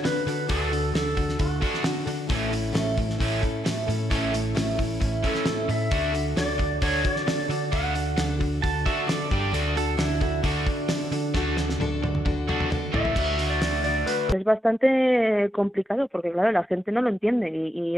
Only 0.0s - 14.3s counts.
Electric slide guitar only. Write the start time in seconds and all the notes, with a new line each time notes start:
0.05 B4
0.26 B4
0.50 A4
0.94 A4
1.39 F#4
5.27 A4
5.71 E5
6.37 D5
6.83 C#5
7.07 D5
7.73 F#5
12.95 E5
13.50 D5
13.84 D5
14.06 B4
14.29 A4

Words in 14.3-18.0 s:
es bastante complicado porque claro, la gente no lo entiende y,